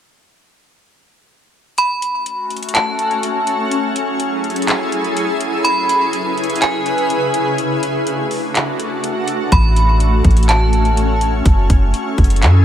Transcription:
1.78 A3 C#4 F#4 B5, closed hi-hat
2.02 closed hi-hat
2.26 closed hi-hat
2.50 closed hi-hat
2.56 closed hi-hat
2.63 closed hi-hat
2.69 closed hi-hat
2.75 A5, clap, closed hi-hat
2.99 closed hi-hat
3.11 closed hi-hat
3.23 closed hi-hat
3.47 closed hi-hat
3.71 F#3 E4 G#4 A4, closed hi-hat
3.96 closed hi-hat
4.20 closed hi-hat
4.44 closed hi-hat
4.50 closed hi-hat
4.56 closed hi-hat
4.62 closed hi-hat
4.68 clap, closed hi-hat
4.92 closed hi-hat
5.04 closed hi-hat
5.17 closed hi-hat
5.41 closed hi-hat
5.64 C#3 C#4 E4 B4 B5, closed hi-hat
5.89 closed hi-hat
6.13 closed hi-hat
6.38 closed hi-hat
6.44 closed hi-hat
6.50 closed hi-hat
6.56 closed hi-hat
6.62 G#5, clap, closed hi-hat
6.86 closed hi-hat
6.98 closed hi-hat
7.10 closed hi-hat
7.34 closed hi-hat
7.58 A3 D4 F#4, closed hi-hat
7.83 closed hi-hat
8.07 closed hi-hat
8.31 open hi-hat
8.55 clap, closed hi-hat
8.80 closed hi-hat
9.04 closed hi-hat
9.28 closed hi-hat
9.52 A1 C#4 B5, kick, closed hi-hat
9.76 closed hi-hat
10.00 closed hi-hat
10.25 A1, kick, closed hi-hat
10.31 closed hi-hat
10.37 closed hi-hat
10.43 closed hi-hat
10.49 A5, clap, closed hi-hat
10.73 closed hi-hat
10.85 closed hi-hat
10.97 closed hi-hat
11.21 closed hi-hat
11.46 F#1 F#3 E4 G#4 A4, kick, closed hi-hat
11.70 F#1, kick, closed hi-hat
11.94 closed hi-hat
12.18 F#1, kick, closed hi-hat
12.24 closed hi-hat
12.30 closed hi-hat
12.36 closed hi-hat
12.42 F#2, clap, closed hi-hat

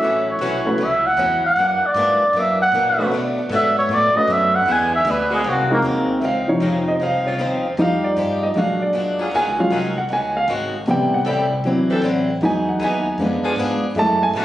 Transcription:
Already playing: A3 C#4 E4 F#4 C#5 E5
0.00 A1 A2 E3 F#3 A3 C#4 F#4
0.05 E4
0.30 C#5
0.39 B1 A2 E3 F#3 A3 C#4 E4 F#4
0.66 A3 C#4 E4 F#4 B4
0.78 C#2 A2 F#3 C#4 E4
0.84 E5
1.07 F#5
1.17 E2 A2 F#3 C#4 E4
1.43 F#5, muted upright bass stroke
1.56 F#2 E3 A#3 D4
1.81 muted upright bass stroke
1.86 D5
1.94 F#2 G#2 E3 A#3 D4
2.20 muted upright bass stroke
2.33 F#2 E3 A#3 D4
2.39 E5
2.62 F#5
2.72 F#2 A#2 E3 A#3 D4
2.98 D3 A3 B3 C#4 D4 F#4 B4
3.11 B2 F#3 A3 D4
3.49 G#2 B2 D3 F#3 A3 B3 D4 F#4 A4
3.55 E5
3.78 C#5
3.89 A2 B2 F#3 A3 D4
3.94 D5
4.15 A3 C#4 D4 F#4 B4 D#5, muted upright bass stroke
4.28 F#2 B2 F#3 A3 D4
4.32 E5
4.55 F#5
4.66 E2 D3 E3 G#3 B3 D4 E4 G#4
4.72 G#5
4.95 E5
5.05 D2 E3 B3 D4 G#4
5.11 B4
5.30 C3 G#3 A#3 F#4
5.34 G#4
5.44 C2 G#2 F#3 A#3 C4
5.49 F#4
5.70 G#3 A#3 C4 D#4 F#4 A#4
5.82 D#2 G#2 F#3 A#3 C4
6.21 C#2 C#3 F3 C4 D#4 E5
6.25 F5
6.48 C3 F3 D#4 C#5
6.60 F2 C#3 F3 C4 D#4
6.88 D#5
7.00 C2 C#3 F3 C4 D#4 F5
7.25 C#3 F3 C4 F4 C#5
7.39 D#2 C#3 F3 C4 D#4
7.77 F2 F3 G3 G#3 D#4 G4
7.82 F5
8.04 D5
8.16 G2 F3 G#3 D#4 G4
8.43 D#5
8.55 A#2 F#3 G#3 D4 F#4 F5
8.82 D5
8.93 F#2 A#2 G#3 D4 F#4
9.19 F#3 C#4 F4 G#4
9.31 D#2 D#3 F#3 G#3 C#4 F4 G#4
9.36 F#4 G#5
9.45 C#2
9.57 A#1 F#3 G#3 C#4 F4 F5
9.70 C2 D#3 F#3 G#3 C#4 F4 F#4 G#4
9.95 F#5, muted upright bass stroke
10.09 C#2 D#3 G#3 C#4 F#4
10.13 G#5
10.37 F5
10.48 G#1 D#3 G#3 C#4 F#4
10.86 A1 A2 C3 G3 B3 C4 E4
10.91 G5
11.14 F#5
11.24 C2 A2 G3 C4 E4 A4
11.29 G5
11.64 D2 D3 E3 F#3 C4 E4
11.89 E3 C4 D4 A4
12.02 A1 D3 F#3 C4 E4
12.41 E2 E3 F#3 G#3 B3 D#4
12.45 G#4 G#5
12.69 F#5
12.80 D#2 E3 B3 D#4 G#4
12.84 G#5
13.18 F2 F3 G#3 B3 D4 G#4
13.43 F3 B3 D4 G#4, muted upright bass stroke
13.56 G#2 F3 B3 D4 G#4
13.95 F#2 E3 G#3 A3 C#4 E4
13.99 A5
14.23 G#5
14.33 F#2 A2 E3 A3 C#4 F#4 A5

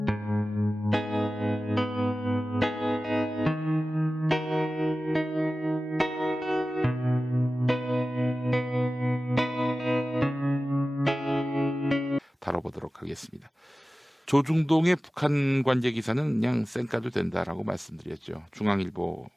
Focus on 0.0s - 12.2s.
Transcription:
Already playing: G#3 C#4 G#4
0.08 G#2
0.93 B3 D#4 G#4
1.77 B3
2.62 B3 D#4 G#4
3.04 D#4
3.46 D#3
4.31 D#4 F#4 A#4
5.15 D#4
6.00 D#4 F#4 A#4
6.42 F#4
6.84 B2
7.69 B3 D#4 B4
8.53 B3
9.37 B3 D#4 B4
9.80 D#4
10.22 C#3
11.07 C#4 E4 G#4
11.91 C#4

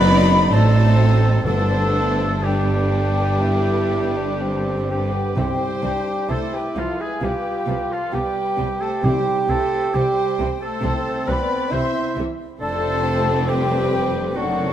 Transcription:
Already playing: F#1 F#2 F#3 B3 C4 D#4 B4 D5 B5
0.50 A1 A2 F#3 A3 C4 D4 D#4 A4 C5 A5
0.96 C4
1.44 G1 G2 D3 A3 B3 D4 A4 C5 A5
2.41 D3 G3 B3 D4 G4 B4 G5
3.41 E4
4.17 D4
4.40 C4
4.88 G3 G4 B4 G5
5.14 B3
5.36 C2 C3 E3 G3 C4 G4 C5 G5
5.82 C2 C3 E3 G3 C4 D4
6.29 C2 C3 E3 G3 A3 C4 E4 A4 C5 A5
6.53 G3 G4 B4 G5
6.75 C2 C3 E3 F3 G3 C4 F4 A4 F5
6.99 G#3 G#4 B4 G#5
7.20 C2 C3 F3 G3 B3 F4 G4 B4 G5
7.67 C2 C3 F3 G3 B3
7.90 F3 F4 A4 F5
8.12 C2 C3 F3 G3 B3 G4 B4 G5
8.57 C2 C3 F3 G3 B3
8.79 A3 A4 C5
8.83 A5
9.03 C2 C3 E3 G3 C4 G4 C5 G5
9.48 C2 C3 E3 G3 A3 C4 A4 C5 A5
9.93 C2 C3 E3 G3 C4 G4 C5 G5
10.38 C2 C3 E3 G3 C4
10.61 A3 A4 C5 A5
10.82 C2 C3 E3 G3 C4
11.26 C2 C3 E3 G3 B3 C4 B4 D5 B5
11.71 C2 C3 E3 G3 C4 E4 C5 E5 C6
12.16 C2 C3 E3 G3 C4
12.60 F1 F2 D3 A3 C4 D4 A4 C5 A5
13.03 C4
13.47 G3 C4 G4 B4 G5
14.30 G5
14.35 F#1 F#2 D#3 F#3 A3 C4 D4 F#4 A4 F#5

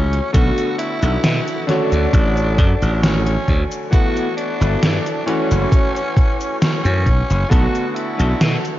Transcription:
Already playing: C#2 E3 A3 C#4 F#4
0.13 closed hi-hat
0.33 B1 D3 A3 B3 D4 F#4 A4, kick, closed hi-hat, cabasa
0.58 closed hi-hat, cabasa
0.79 E4, closed hi-hat
1.02 B1 B3 D4 F#4 A4, closed hi-hat, cabasa
1.24 B2, snare, closed hi-hat, cabasa
1.47 muted clean electric guitar stroke, closed hi-hat, cabasa
1.67 D3 A3 C#4 D4 F#4 A4 C#5, snare, closed hi-hat
1.92 D2, closed hi-hat, cabasa
2.13 A1, kick, closed hi-hat, cabasa
2.37 closed hi-hat, cabasa
2.58 F#2, muted clean electric guitar stroke, kick, closed hi-hat
2.82 A1, closed hi-hat, cabasa
3.02 C#4, snare, closed hi-hat, cabasa
3.25 C#4, closed hi-hat, cabasa
3.48 D2, kick, closed hi-hat
3.72 closed hi-hat, cabasa
3.91 E3 A3 B3 E4 F#4 A4, kick, closed hi-hat, cabasa
4.17 closed hi-hat, cabasa
4.37 D4, closed hi-hat
4.60 G1 B3 E4 F#4 A4, closed hi-hat, cabasa
4.83 G2, snare, closed hi-hat, cabasa
5.05 muted clean electric guitar stroke, closed hi-hat, cabasa
5.26 E3 A3 C#4 E4 F#4 A4, closed hi-hat
5.51 F#1, closed hi-hat, cabasa
5.72 kick, closed hi-hat, cabasa
5.96 closed hi-hat, cabasa
6.16 muted clean electric guitar stroke, kick, closed hi-hat
6.41 closed hi-hat, cabasa
6.61 C#4, snare, closed hi-hat, cabasa
6.84 F#2 C#4, closed hi-hat, cabasa
7.06 B1, kick, closed hi-hat
7.30 F#1, closed hi-hat, cabasa
7.50 B1 D3 A3 B3 D4 F#4 A4, kick, closed hi-hat, cabasa
7.75 closed hi-hat, cabasa
7.90 F#4
7.95 E4, closed hi-hat
8.18 B1 B3 D4 F#4 A4, closed hi-hat, cabasa
8.41 B2, snare, closed hi-hat, cabasa
8.63 muted clean electric guitar stroke, closed hi-hat, cabasa

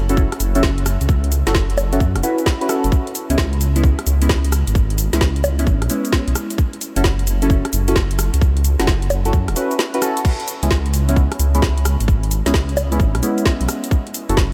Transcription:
Already playing: F#1
0.09 C#4 E4 F#4 A4, closed hi-hat, shaker
0.17 kick, shaker
0.32 cross-stick, closed hi-hat
0.40 F#1, open hi-hat, shaker
0.55 C#4 E4 F#4 A4, closed hi-hat, shaker
0.63 kick, snare, shaker
0.78 closed hi-hat
0.86 cross-stick, open hi-hat, shaker
1.01 C#2, closed hi-hat, shaker
1.09 kick, shaker
1.24 closed hi-hat
1.32 open hi-hat, shaker
1.47 F#1 C#4 E4 F#4 A4, snare, closed hi-hat, shaker
1.55 kick, snare, shaker
1.70 closed hi-hat
1.78 open hi-hat, high bongo, shaker
1.92 C#4 E4 F#4 A4, closed hi-hat, shaker
2.00 F#2, kick, shaker
2.15 E1, cross-stick, closed hi-hat
2.23 C#4 E4 F#4 B4, open hi-hat, shaker
2.38 open hi-hat, shaker
2.46 kick, snare, shaker
2.61 C#4 E4 F#4 B4, closed hi-hat
2.69 C#4 E4 F#4 A4, cross-stick, open hi-hat, shaker
2.84 F#1, closed hi-hat, shaker
2.92 kick, shaker
3.07 closed hi-hat
3.15 open hi-hat, shaker
3.30 C#2 G#3 B3 C#4 E4, closed hi-hat, shaker
3.38 kick, snare, shaker
3.53 closed hi-hat
3.61 open hi-hat, shaker
3.76 G#3 B3 C#4 E4, closed hi-hat, shaker
3.84 kick, shaker
3.99 cross-stick, closed hi-hat
4.07 C#2, open hi-hat, shaker
4.21 G#3 B3 C#4 E4, closed hi-hat, shaker
4.29 kick, snare, shaker
4.44 closed hi-hat
4.52 cross-stick, open hi-hat, shaker
4.67 G#1, closed hi-hat, shaker
4.75 kick, shaker
4.90 closed hi-hat
4.98 open hi-hat, shaker
5.13 C#2 G#3 B3 C#4 E4, snare, closed hi-hat, shaker
5.21 kick, snare, shaker
5.36 closed hi-hat
5.44 open hi-hat, high bongo, shaker
5.59 G#3 B3 C#4 E4, closed hi-hat, shaker
5.67 G#1, kick, shaker
5.82 B1, cross-stick, closed hi-hat
5.90 G#3 B3 C#4 E4, open hi-hat, shaker
6.05 open hi-hat, shaker
6.12 kick, snare, shaker
6.28 B1, closed hi-hat
6.35 cross-stick, open hi-hat, shaker
6.50 closed hi-hat, shaker
6.58 kick, shaker
6.73 closed hi-hat
6.81 open hi-hat, shaker
6.96 F#1 C#4 E4 F#4 A4, closed hi-hat, shaker
7.04 kick, snare, shaker
7.19 closed hi-hat
7.27 open hi-hat, shaker
7.42 C#4 E4 F#4 A4, closed hi-hat, shaker
7.50 kick, shaker
7.65 cross-stick, closed hi-hat
7.73 F#1, open hi-hat, shaker
7.88 C#4 E4 F#4 A4, closed hi-hat, shaker
7.96 kick, snare, shaker
8.11 closed hi-hat
8.19 cross-stick, open hi-hat, shaker
8.34 C#2, closed hi-hat, shaker
8.41 kick, shaker
8.57 closed hi-hat
8.64 open hi-hat, shaker
8.79 F#1 C#4 E4 F#4 A4, snare, closed hi-hat, shaker
8.87 kick, snare, shaker
9.02 closed hi-hat
9.10 open hi-hat, high bongo, shaker
9.25 C#4 E4 F#4 A4, closed hi-hat, shaker
9.33 F#2, kick, shaker
9.48 E1, cross-stick, closed hi-hat
9.56 C#4 E4 F#4 B4, open hi-hat, shaker
9.71 open hi-hat, shaker
9.79 snare, shaker
9.94 C#4 E4 F#4 B4, closed hi-hat
10.02 C#4 E4 F#4 A4, cross-stick, open hi-hat, shaker
10.17 closed hi-hat, shaker
10.25 kick, crash, shaker
10.40 closed hi-hat
10.48 open hi-hat, shaker
10.63 C#2 G#3 B3 C#4 E4, closed hi-hat, shaker
10.71 kick, snare, shaker
10.86 closed hi-hat
10.94 open hi-hat, shaker
11.09 G#3 B3 C#4 E4, closed hi-hat, shaker
11.16 kick, shaker
11.32 cross-stick, closed hi-hat
11.39 C#2, open hi-hat, shaker
11.54 G#3 B3 C#4 E4, closed hi-hat, shaker
11.62 kick, snare, shaker
11.78 closed hi-hat
11.85 cross-stick, open hi-hat, shaker
12.00 G#1, closed hi-hat, shaker
12.08 kick, shaker
12.23 closed hi-hat
12.31 open hi-hat, shaker
12.46 C#2 G#3 B3 C#4 E4, snare, closed hi-hat, shaker
12.54 kick, snare, shaker
12.69 closed hi-hat
12.77 open hi-hat, high bongo, shaker
12.92 G#3 B3 C#4 E4, closed hi-hat, shaker
13.00 G#1, kick, shaker
13.15 B1, cross-stick, closed hi-hat
13.22 G#3 B3 C#4 E4, open hi-hat, shaker
13.38 open hi-hat, shaker
13.45 kick, snare, shaker
13.61 B1, closed hi-hat
13.69 cross-stick, open hi-hat, shaker
13.84 closed hi-hat, shaker
13.91 kick, shaker
14.07 closed hi-hat
14.14 open hi-hat, shaker
14.29 F#1 C#4 E4 F#4 A4, closed hi-hat, shaker
14.37 kick, snare, shaker

